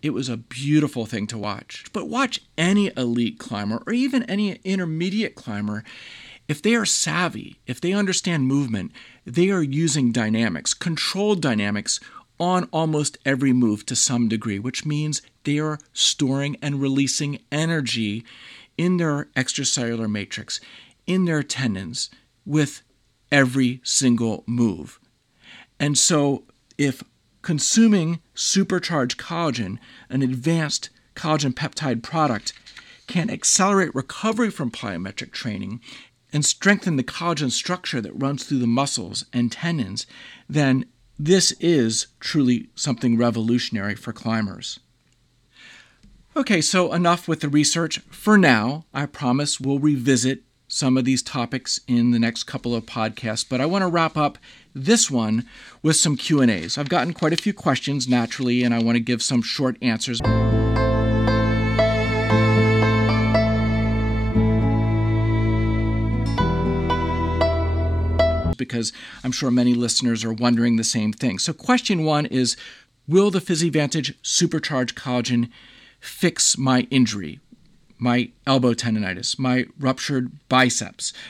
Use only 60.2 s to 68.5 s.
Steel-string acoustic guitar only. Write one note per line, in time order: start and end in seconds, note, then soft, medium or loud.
60.25 62.30 A2 medium
60.25 60.51 A3 soft
60.25 60.52 C4 medium
60.25 60.52 E4 medium
60.51 62.31 A3 medium
60.51 62.04 C4 medium
60.51 62.33 E4 medium
62.05 62.27 C4 medium
62.31 64.33 A2 medium
62.31 62.56 A3 medium
62.31 62.56 C4 medium
62.31 62.58 E4 medium
62.56 64.32 A3 medium
62.56 64.09 C4 medium
62.56 64.36 E4 medium
64.10 64.32 C4 medium
64.34 66.39 A2 medium
64.34 64.59 A3 medium
64.34 64.60 C#4 medium
64.34 64.62 E4 medium
64.61 66.36 A3 medium
64.61 66.13 C#4 medium
64.61 66.41 E4 medium
66.13 66.26 B3 medium
66.26 66.39 C#4 medium
66.39 68.43 E2 medium
66.39 66.64 G3 medium
66.39 66.64 B3 medium
66.39 66.65 G4 medium
66.65 68.53 G3 medium
66.65 68.18 B3 medium
66.65 68.42 G4 medium
68.19 68.53 B3 medium
68.44 68.53 E2 medium